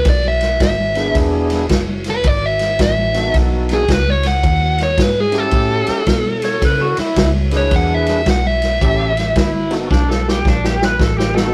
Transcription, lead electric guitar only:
0.09 0.25 D5 loud
0.28 0.61 E5 medium
0.63 1.15 E5 loud
2.10 2.27 B4 medium
2.27 2.46 D5 medium
2.46 2.80 E5 medium
2.82 3.34 E5 loud
3.74 3.92 G#4 medium
3.92 4.10 B4 medium
4.10 4.26 C#5 medium
4.27 4.79 F#5 medium
4.83 5.02 C#5 medium
5.02 5.20 B4 medium
5.20 5.38 G#4 medium
5.38 6.96 A4 loud
7.57 7.73 C#5 loud
7.76 7.94 F#5 medium
7.94 8.28 E5 medium
8.30 8.47 F#5 medium
8.47 9.52 E5 medium

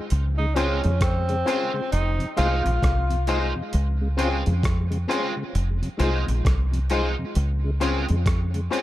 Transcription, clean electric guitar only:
0.56 0.80 G#3 medium
0.56 0.80 C4 loud
0.56 0.80 F4 medium
1.47 1.71 G#3 medium
1.47 1.71 C4 medium
1.47 1.71 F4 medium
1.75 muted clean electric guitar stroke medium
2.38 2.61 G#3 medium
2.38 2.61 D#4 medium
2.38 2.62 F4 medium
2.66 muted clean electric guitar stroke medium
3.28 3.52 G#3 medium
3.28 3.52 D#4 medium
3.28 3.52 F4 medium
4.18 4.42 G#3 medium
4.18 4.42 C4 medium
4.18 4.42 F4 medium
5.09 5.33 G#3 medium
5.09 5.33 C4 medium
5.09 5.33 F4 loud
5.99 6.23 G#3 medium
5.99 6.23 D#4 medium
5.99 6.24 F4 medium
6.28 muted clean electric guitar stroke soft
6.90 7.14 G#3 medium
6.90 7.14 D#4 medium
6.90 7.15 F4 medium
7.81 8.05 G#3 medium
7.81 8.05 C4 medium
7.81 8.05 F4 medium
8.72 8.83 G#3 medium
8.72 8.83 C4 medium
8.72 8.83 F4 medium

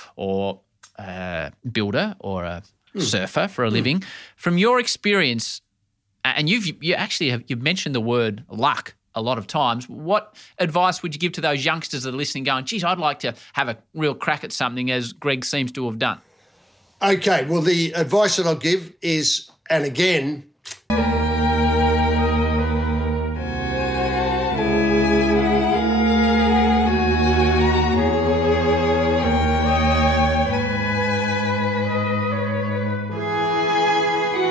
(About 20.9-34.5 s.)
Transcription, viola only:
20.98 22.09 A#4 soft
22.17 22.60 D#5 soft
22.59 23.02 B4 soft
23.00 23.41 A#4 soft
23.42 24.61 C5 soft
24.59 25.77 G#4 medium
25.76 26.87 A#4 medium
26.85 28.00 F#4 medium
27.98 29.22 G#4 medium
29.23 29.67 A#4 medium
29.65 30.09 D#5 medium
30.08 30.54 C#5 soft
30.52 31.79 B4 soft
31.87 32.34 D#5 soft
32.32 32.77 C#5 soft
32.75 33.15 B4 soft
33.15 34.22 E3 medium
34.36 34.50 E3 medium

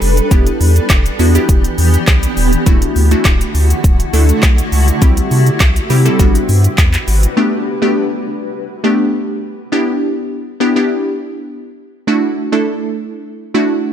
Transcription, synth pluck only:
0.00 0.12 B3 medium
0.00 0.12 D4 medium
0.00 0.12 G4 medium
0.00 0.12 A4 loud
0.31 1.00 B3 medium
0.31 1.00 D4 medium
0.31 1.00 E4 medium
0.31 1.00 G4 medium
1.19 1.31 B3 medium
1.19 1.31 D4 medium
1.19 1.31 E4 medium
1.19 1.32 F#4 loud
1.35 2.26 B3 medium
1.35 2.26 D4 medium
1.35 2.26 E4 medium
1.35 2.26 G4 loud
2.66 3.01 A3 medium
2.66 3.01 D4 medium
2.66 3.01 E4 medium
2.66 3.01 F#4 loud
3.11 3.90 A3 medium
3.11 3.91 D4 medium
3.11 3.91 E4 medium
3.11 3.91 F#4 medium
4.13 4.82 A3 medium
4.13 4.82 D4 medium
4.13 4.82 E4 medium
4.13 4.82 A4 medium
5.01 5.70 G3 medium
5.01 5.71 C4 medium
5.01 5.71 E4 medium
5.01 5.71 G4 loud
5.90 6.02 G3 medium
5.90 6.02 C4 medium
5.90 6.02 E4 medium
5.90 6.02 G4 medium
6.05 6.18 G3 medium
6.05 6.19 C4 medium
6.05 6.19 E4 medium
6.05 6.19 A4 loud
6.19 7.14 G3 loud
6.19 7.14 B3 medium
6.19 7.14 D4 medium
6.19 7.14 F#4 loud
7.37 7.71 A3 medium
7.37 7.71 B3 medium
7.37 7.71 D4 medium
7.37 7.72 G4 loud
7.82 8.61 A3 medium
7.82 8.61 B3 medium
7.82 8.61 D4 medium
7.82 8.61 G4 loud
8.84 9.53 A3 medium
8.84 9.53 B3 medium
8.84 9.53 D4 medium
8.84 9.53 G4 loud
9.72 10.41 B3 medium
9.72 10.41 D4 medium
9.72 10.41 E4 medium
9.72 10.41 G4 loud
10.60 10.72 B3 medium
10.60 10.73 D4 medium
10.60 10.73 E4 medium
10.60 10.73 G4 loud
10.76 11.67 B3 medium
10.76 11.67 D4 medium
10.76 11.67 E4 medium
10.76 11.67 G4 loud
12.07 12.42 A3 medium
12.07 12.42 D4 medium
12.07 12.42 E4 medium
12.07 12.42 F#4 loud
12.52 13.32 A3 medium
12.52 13.32 D4 medium
12.52 13.32 E4 medium
12.52 13.32 A4 loud
13.54 13.93 A3 medium
13.54 13.93 D4 medium
13.54 13.93 E4 medium
13.54 13.93 F#4 loud

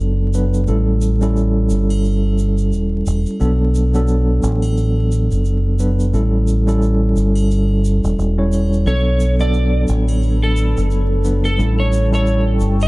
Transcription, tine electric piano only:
0.00 0.30 F#3 medium
0.00 0.30 B3 medium
0.00 0.31 D4 medium
0.00 0.31 A4 loud
0.34 0.65 F#3 medium
0.34 0.65 B3 medium
0.34 0.65 D4 medium
0.34 0.65 B4 medium
0.67 1.17 G3 medium
0.67 1.17 C#4 medium
0.67 1.17 E4 medium
0.67 1.17 A4 medium
1.21 3.37 G3 medium
1.21 3.37 C#4 medium
1.21 3.38 E4 medium
1.21 3.38 A4 medium
3.40 3.89 F#3 medium
3.40 3.90 B3 medium
3.40 3.90 D4 medium
3.40 3.90 A4 loud
3.94 5.76 F#3 medium
3.94 5.76 B3 medium
3.94 5.76 D4 medium
3.94 5.76 A4 medium
5.79 6.10 F#3 medium
5.79 6.10 B3 medium
5.79 6.10 D4 medium
5.79 6.10 B4 medium
6.13 6.63 G3 medium
6.13 6.63 C#4 medium
6.13 6.63 E4 medium
6.13 6.63 A4 medium
6.67 8.34 G3 medium
6.67 8.34 C#4 medium
6.67 8.34 E4 medium
6.67 8.34 A4 loud
8.38 8.83 G3 medium
8.38 8.83 C#4 medium
8.38 8.83 E4 medium
8.38 8.83 C#5 medium
8.86 9.35 F#3 medium
8.86 9.35 B3 medium
8.86 9.36 D4 medium
8.86 9.36 A4 loud
9.40 11.21 F#3 medium
9.40 11.21 B3 medium
9.40 11.22 D4 medium
9.40 11.22 A4 medium
11.24 11.55 F#3 medium
11.24 11.55 B3 medium
11.24 11.55 D4 medium
11.24 11.56 B4 medium
11.57 12.07 G3 medium
11.57 12.08 C#4 medium
11.57 12.08 E4 medium
11.57 12.08 A4 medium
12.11 12.87 G3 medium
12.11 12.87 C#4 medium
12.11 12.87 E4 medium
12.11 12.87 A4 loud

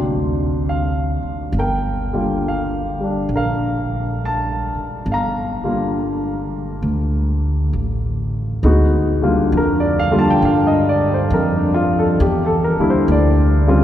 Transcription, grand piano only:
0.00 1.53 C3 soft
0.00 1.53 F#3 soft
0.00 1.54 A#3 soft
0.00 1.55 D4 soft
0.00 0.32 C6 medium
0.69 1.58 F5 medium
1.59 3.28 A#4 soft
1.59 2.41 G5 medium
2.13 5.07 D3 soft
2.13 2.99 G3 soft
2.13 5.07 A#3 soft
2.13 5.08 F4 soft
2.48 3.29 F5 medium
3.00 5.06 G3 soft
3.00 5.08 D4 soft
3.36 5.05 A#4 medium
3.36 4.24 F5 medium
4.25 5.06 A5 medium
5.12 6.82 F5 medium
5.12 6.83 A#5 medium
5.63 8.63 D3 soft
5.63 8.63 G3 soft
5.63 8.64 A#3 soft
5.63 8.64 F4 soft
8.64 9.17 G#3 medium
8.64 9.17 B3 medium
8.64 9.17 D#4 medium
8.64 9.18 F#4 medium
9.22 10.00 D3 medium
9.22 10.00 G3 medium
9.22 10.01 A#3 medium
9.22 10.01 F4 medium
9.57 9.84 A#4 medium
9.80 10.10 D5 medium
9.99 10.06 F5 medium
10.11 10.39 D3 medium
10.11 10.39 G3 medium
10.11 10.39 A#3 medium
10.11 10.39 F4 medium
10.19 10.35 A5 medium
10.30 10.41 G5 medium
10.45 10.72 F5 medium
10.67 10.98 D#5 medium
10.89 11.10 D5 medium
11.14 11.30 C5 medium
11.34 11.61 A#4 medium
11.57 11.87 D4 soft
11.74 11.97 F4 medium
11.99 12.17 A4 medium
12.21 12.49 G4 medium
12.46 12.76 A4 medium
12.64 12.86 A#4 medium
12.79 13.62 D3 medium
12.79 13.62 G3 medium
12.79 13.62 A#3 soft
12.79 13.62 E4 medium
12.90 13.07 C5 medium
13.12 13.84 D5 medium
13.67 13.84 C#3 medium
13.67 13.84 G3 medium
13.67 13.84 C4 medium
13.67 13.84 F4 medium

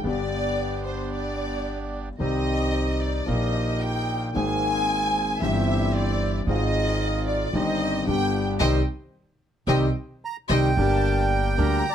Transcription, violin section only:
0.06 0.81 D5 medium
0.86 1.10 C5 medium
1.14 1.94 D5 medium
2.20 2.97 D#5 medium
3.00 3.27 D5 medium
3.26 3.81 D#5 medium
3.81 4.22 G5 loud
4.35 5.38 G#5 loud
5.42 5.95 E5 loud
5.95 6.34 D5 loud
6.48 7.23 D#5 loud
7.27 7.54 D5 medium
7.56 8.08 D#5 loud
8.08 8.45 G5 loud
8.60 8.77 C5 loud
8.60 8.77 D#5 loud
8.60 8.77 G5 loud
9.68 9.85 C5 medium
9.68 9.85 D#5 medium
9.68 9.85 G5 medium
10.49 10.67 C5 medium
10.49 10.67 D#5 medium
10.49 10.67 G5 medium
10.77 11.27 A5 medium
11.31 11.56 G5 medium
11.58 11.95 A#5 loud

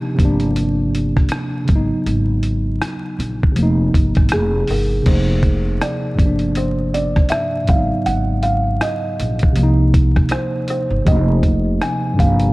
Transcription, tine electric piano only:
0.00 0.13 C3 medium
0.00 0.16 F3 medium
0.00 0.20 A#3 medium
0.00 0.21 D4 medium
0.00 0.21 D#4 medium
0.00 0.20 G4 medium
0.14 1.63 C3 medium
0.14 1.65 F3 medium
0.21 1.67 A#3 medium
0.21 1.69 D4 medium
1.65 3.51 C#3 medium
1.65 3.52 F#3 medium
1.72 1.78 A#3 soft
1.72 3.56 D#4 medium
1.78 3.57 B3 medium
3.52 5.01 C3 medium
3.52 5.03 F3 medium
3.59 5.04 A#3 medium
3.59 5.06 D#4 medium
5.03 6.16 C3 medium
5.03 6.18 F3 medium
5.03 6.19 A#3 medium
5.09 6.20 D#4 medium
6.15 7.64 G2 medium
6.15 7.65 C3 medium
6.20 7.66 F3 medium
6.20 7.68 A#3 medium
6.26 7.69 D4 medium
7.65 9.50 G#2 medium
7.65 9.52 C#3 medium
7.70 9.53 F#3 medium
7.70 9.55 B3 medium
7.75 9.56 D#4 medium
9.53 11.01 C3 medium
9.53 11.03 F3 medium
9.59 11.05 A#3 medium
9.59 11.07 D#4 medium
11.05 12.16 C3 medium
11.05 12.18 F3 medium
11.05 12.20 A#3 medium
11.10 11.16 D4 medium
11.17 12.24 D#4 medium
12.14 12.53 G2 medium
12.14 12.53 C3 medium
12.19 12.53 F3 medium
12.19 12.53 A#3 medium
12.25 12.53 D4 medium

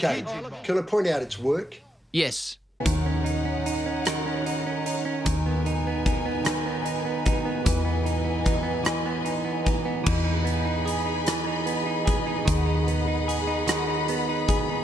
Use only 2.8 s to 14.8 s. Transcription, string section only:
2.80 5.22 C#5 medium
2.80 5.23 F#5 medium
2.84 5.23 D#4 medium
2.84 7.62 A#4 medium
5.26 7.64 D#4 medium
5.26 10.03 B4 medium
5.26 7.64 G#5 medium
7.67 10.05 E3 medium
7.67 10.05 D#5 medium
7.67 10.05 G#5 medium
10.07 14.83 G#4 medium
10.07 14.83 D#5 medium
10.07 12.46 G#5 medium
10.07 12.45 B5 medium
12.46 14.83 F#5 medium
12.46 14.83 B5 medium

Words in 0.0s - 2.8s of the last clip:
Okay, kids. can I point out it's work? Yes.